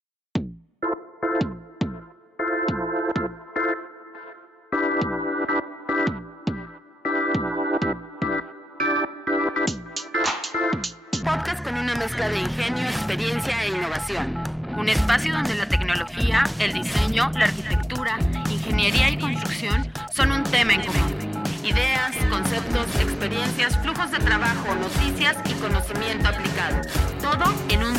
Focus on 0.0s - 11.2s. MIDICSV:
0, 0, Header, 1, 3, 480
1, 0, Start_track
1, 0, Tempo, 582524
1, 293, Time_signature, 4, 2, 24, 8
1, 9249, End_track
2, 0, Start_track
2, 0, Title_t, "Tonewheel organ"
2, 0, Program_c, 0, 16
2, 679, Note_on_c, 0, 64, 91
2, 679, Note_on_c, 0, 65, 83
2, 680, Note_on_c, 0, 69, 81
2, 680, Note_on_c, 0, 72, 97
2, 770, Note_off_c, 0, 64, 0
2, 770, Note_off_c, 0, 65, 0
2, 770, Note_off_c, 0, 69, 0
2, 770, Note_off_c, 0, 72, 0
2, 1010, Note_on_c, 0, 65, 77
2, 1010, Note_on_c, 0, 69, 70
2, 1010, Note_on_c, 0, 72, 88
2, 1012, Note_on_c, 0, 64, 78
2, 1158, Note_off_c, 0, 65, 0
2, 1158, Note_off_c, 0, 69, 0
2, 1158, Note_off_c, 0, 72, 0
2, 1159, Note_off_c, 0, 64, 0
2, 1971, Note_on_c, 0, 65, 64
2, 1972, Note_on_c, 0, 64, 67
2, 1972, Note_on_c, 0, 69, 62
2, 1972, Note_on_c, 0, 72, 74
2, 2565, Note_off_c, 0, 65, 0
2, 2566, Note_off_c, 0, 64, 0
2, 2566, Note_off_c, 0, 69, 0
2, 2566, Note_off_c, 0, 72, 0
2, 2600, Note_on_c, 0, 64, 85
2, 2601, Note_on_c, 0, 65, 84
2, 2601, Note_on_c, 0, 69, 80
2, 2601, Note_on_c, 0, 72, 98
2, 2690, Note_off_c, 0, 64, 0
2, 2690, Note_off_c, 0, 65, 0
2, 2690, Note_off_c, 0, 69, 0
2, 2691, Note_off_c, 0, 72, 0
2, 2932, Note_on_c, 0, 65, 74
2, 2932, Note_on_c, 0, 69, 71
2, 2932, Note_on_c, 0, 72, 91
2, 2933, Note_on_c, 0, 64, 78
2, 3079, Note_off_c, 0, 65, 0
2, 3079, Note_off_c, 0, 69, 0
2, 3079, Note_off_c, 0, 72, 0
2, 3080, Note_off_c, 0, 64, 0
2, 3893, Note_on_c, 0, 64, 65
2, 3893, Note_on_c, 0, 67, 63
2, 3893, Note_on_c, 0, 71, 78
2, 3894, Note_on_c, 0, 62, 68
2, 4486, Note_off_c, 0, 64, 0
2, 4486, Note_off_c, 0, 67, 0
2, 4486, Note_off_c, 0, 71, 0
2, 4487, Note_off_c, 0, 62, 0
2, 4520, Note_on_c, 0, 64, 82
2, 4520, Note_on_c, 0, 71, 102
2, 4521, Note_on_c, 0, 62, 91
2, 4521, Note_on_c, 0, 67, 82
2, 4610, Note_off_c, 0, 62, 0
2, 4610, Note_off_c, 0, 64, 0
2, 4610, Note_off_c, 0, 71, 0
2, 4611, Note_off_c, 0, 67, 0
2, 4851, Note_on_c, 0, 62, 82
2, 4851, Note_on_c, 0, 64, 73
2, 4852, Note_on_c, 0, 67, 77
2, 4852, Note_on_c, 0, 71, 96
2, 4999, Note_off_c, 0, 62, 0
2, 4999, Note_off_c, 0, 64, 0
2, 4999, Note_off_c, 0, 67, 0
2, 4999, Note_off_c, 0, 71, 0
2, 5810, Note_on_c, 0, 62, 72
2, 5810, Note_on_c, 0, 67, 65
2, 5810, Note_on_c, 0, 71, 76
2, 5811, Note_on_c, 0, 64, 64
2, 6405, Note_off_c, 0, 62, 0
2, 6405, Note_off_c, 0, 64, 0
2, 6405, Note_off_c, 0, 67, 0
2, 6405, Note_off_c, 0, 71, 0
2, 6442, Note_on_c, 0, 62, 87
2, 6442, Note_on_c, 0, 64, 81
2, 6442, Note_on_c, 0, 67, 81
2, 6442, Note_on_c, 0, 71, 94
2, 6531, Note_off_c, 0, 62, 0
2, 6531, Note_off_c, 0, 64, 0
2, 6531, Note_off_c, 0, 67, 0
2, 6531, Note_off_c, 0, 71, 0
2, 6771, Note_on_c, 0, 64, 78
2, 6771, Note_on_c, 0, 67, 73
2, 6772, Note_on_c, 0, 62, 83
2, 6772, Note_on_c, 0, 71, 91
2, 6919, Note_off_c, 0, 62, 0
2, 6919, Note_off_c, 0, 64, 0
2, 6919, Note_off_c, 0, 67, 0
2, 6919, Note_off_c, 0, 71, 0
2, 7252, Note_on_c, 0, 62, 82
2, 7252, Note_on_c, 0, 67, 74
2, 7253, Note_on_c, 0, 64, 76
2, 7253, Note_on_c, 0, 74, 88
2, 7454, Note_off_c, 0, 62, 0
2, 7454, Note_off_c, 0, 64, 0
2, 7454, Note_off_c, 0, 67, 0
2, 7454, Note_off_c, 0, 74, 0
2, 7638, Note_on_c, 0, 62, 77
2, 7639, Note_on_c, 0, 64, 70
2, 7639, Note_on_c, 0, 67, 77
2, 7639, Note_on_c, 0, 71, 86
2, 7816, Note_off_c, 0, 62, 0
2, 7817, Note_off_c, 0, 64, 0
2, 7817, Note_off_c, 0, 67, 0
2, 7817, Note_off_c, 0, 71, 0
2, 7879, Note_on_c, 0, 62, 77
2, 7879, Note_on_c, 0, 64, 70
2, 7879, Note_on_c, 0, 67, 71
2, 7879, Note_on_c, 0, 71, 83
2, 7960, Note_off_c, 0, 62, 0
2, 7960, Note_off_c, 0, 64, 0
2, 7960, Note_off_c, 0, 67, 0
2, 7960, Note_off_c, 0, 71, 0
2, 8358, Note_on_c, 0, 64, 89
2, 8359, Note_on_c, 0, 65, 82
2, 8359, Note_on_c, 0, 69, 83
2, 8359, Note_on_c, 0, 72, 99
2, 8449, Note_off_c, 0, 64, 0
2, 8449, Note_off_c, 0, 69, 0
2, 8449, Note_off_c, 0, 72, 0
2, 8450, Note_off_c, 0, 65, 0
2, 8687, Note_on_c, 0, 64, 78
2, 8687, Note_on_c, 0, 65, 78
2, 8687, Note_on_c, 0, 69, 75
2, 8689, Note_on_c, 0, 72, 90
2, 8836, Note_off_c, 0, 69, 0
2, 8837, Note_off_c, 0, 64, 0
2, 8837, Note_off_c, 0, 65, 0
2, 8837, Note_off_c, 0, 72, 0
2, 9249, End_track
3, 0, Start_track
3, 0, Title_t, "Drums"
3, 291, Note_on_c, 9, 36, 106
3, 374, Note_off_c, 9, 36, 0
3, 1161, Note_on_c, 9, 36, 99
3, 1244, Note_off_c, 9, 36, 0
3, 1493, Note_on_c, 9, 36, 101
3, 1575, Note_off_c, 9, 36, 0
3, 2212, Note_on_c, 9, 36, 110
3, 2295, Note_off_c, 9, 36, 0
3, 2602, Note_on_c, 9, 36, 94
3, 2684, Note_off_c, 9, 36, 0
3, 4132, Note_on_c, 9, 36, 114
3, 4215, Note_off_c, 9, 36, 0
3, 5002, Note_on_c, 9, 36, 101
3, 5084, Note_off_c, 9, 36, 0
3, 5332, Note_on_c, 9, 36, 104
3, 5415, Note_off_c, 9, 36, 0
3, 6053, Note_on_c, 9, 36, 115
3, 6135, Note_off_c, 9, 36, 0
3, 6441, Note_on_c, 9, 36, 100
3, 6524, Note_off_c, 9, 36, 0
3, 6772, Note_on_c, 9, 36, 58
3, 6854, Note_off_c, 9, 36, 0
3, 7971, Note_on_c, 9, 36, 107
3, 7971, Note_on_c, 9, 42, 70
3, 8053, Note_off_c, 9, 42, 0
3, 8054, Note_off_c, 9, 36, 0
3, 8211, Note_on_c, 9, 42, 56
3, 8293, Note_off_c, 9, 42, 0
3, 8452, Note_on_c, 9, 39, 113
3, 8452, Note_on_c, 9, 42, 70
3, 8534, Note_off_c, 9, 39, 0
3, 8534, Note_off_c, 9, 42, 0
3, 8601, Note_on_c, 9, 42, 57
3, 8683, Note_off_c, 9, 42, 0
3, 8840, Note_on_c, 9, 36, 94
3, 8923, Note_off_c, 9, 36, 0
3, 8930, Note_on_c, 9, 42, 67
3, 9013, Note_off_c, 9, 42, 0
3, 9171, Note_on_c, 9, 36, 98
3, 9172, Note_on_c, 9, 42, 57
3, 9249, Note_off_c, 9, 36, 0
3, 9249, Note_off_c, 9, 42, 0
3, 9249, End_track
0, 0, End_of_file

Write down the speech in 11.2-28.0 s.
podcast con una mezcla de ingenio, experiencia e innovación. Un espacio donde la tecnología, el diseño, la arquitectura, ingeniería y construcción son un tema en común. Ideas, conceptos, experiencias, flujos de trabajo, noticias y conocimiento aplicado. Todo en un